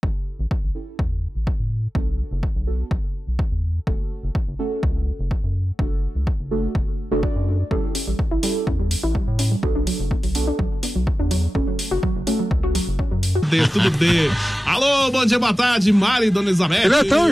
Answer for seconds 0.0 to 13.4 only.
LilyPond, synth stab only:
\new Staff \with { instrumentName = "Synth stab" } { \time 4/4 \key a \mixolydian \tempo 4 = 125 <cis' e' g' a'>4. <cis' e' g' a'>2~ <cis' e' g' a'>8 | <b d' fis' a'>4. <b d' fis' a'>2~ <b d' fis' a'>8 | <a cis' fis' a'>4. <a cis' fis' a'>2~ <a cis' fis' a'>8 | <a d' fis' a'>4. <a d' fis' a'>4~ <a d' fis' a'>16 <a d' fis' a'>16 <a d' fis' d''>4 |
<cis' e' g' a'>4. <cis' e' g' a'>2~ <cis' e' g' a'>8 | <b d' fis' a'>4. <b d' fis' a'>2~ <b d' fis' a'>8 | <a cis' fis' a'>4. <a cis' fis' a'>2~ <a cis' fis' a'>8 | }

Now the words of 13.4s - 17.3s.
D, tudo D. Alô, bom dia, boa tarde, Mari Dona Elizabeth. Ele é tão